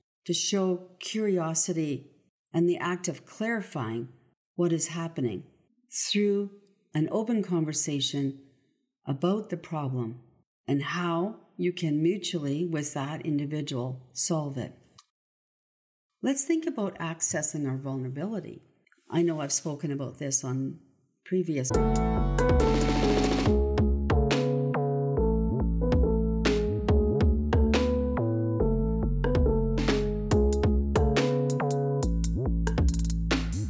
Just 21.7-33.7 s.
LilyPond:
<<
  \new Staff \with { instrumentName = "Grand piano" } { \time 4/4 \key cis \phrygian \tempo 4 = 140 <a a'>4 r8 <b b'>8 <a a'>4 <gis gis'>4 | <gis gis'>4 r8 <a a'>8 <b b'>2 | <a a'>4 r8 <b b'>8 <a a'>4 <gis gis'>4 | <gis gis'>4 r8 <a a'>8 <b b'>2 |
<a a'>4 r8 <b b'>8 <a a'>4 <gis gis'>4 | <gis gis'>4 r8 <a a'>8 <b b'>2 | r1 | }
  \new Staff \with { instrumentName = "Harmonium" } { \clef bass \time 4/4 \key cis \phrygian <e fis fis'>1 | r1 | r1 | r1 |
r1 | r1 | r1 | }
  \new Staff \with { instrumentName = "808-style bass" } { \clef bass \time 4/4 \key cis \phrygian fis,,8 a,,8 fis,,8. fis,,4.~ fis,,16 gis,,16 fis,,16 | cis,8. cis,8. cis4. cis4 | a,,8. cis16 a,,8. a,,4.~ a,,16 a,16 a,,16 | d,8 d16 d,8. d,4 cis,8 a,4 |
fis,,8 a,,8 fis,,8. fis,,4.~ fis,,16 gis,,16 fis,,16 | cis,8. cis,8. cis4. cis4 | a,,8. cis16 a,,8. a,,4.~ a,,16 a,16 a,,16 | }
  \new DrumStaff \with { instrumentName = "Drums" } \drummode { \time 4/4 hh8 hh8 r8 <hh ss>16 bd16 \tuplet 3/2 { <hh sn>16 sn16 sn16 <hh sn>16 sn16 sn16 sn16 sn16 sn16 <hh sn>16 sn16 sn16 } | bd8. bd16 r8 bd8 <hc sn>4 r4 | r4 r8. bd16 r4 <hc sn>4 | bd8. bd16 r8 <bd ss>8 <hc sn>4 r4 |
r4 r8 ss16 bd16 r8. sn16 <hc sn>4 | <hh bd>8 hh16 bd16 r8 <hh bd ss>8 <hc hh sn>8. hh16 r16 hh8. | hh8 hh8 r8 <hh ss>16 bd16 hh32 hh32 hh32 hh32 hh8 <hc sn>8 hho8 | }
>>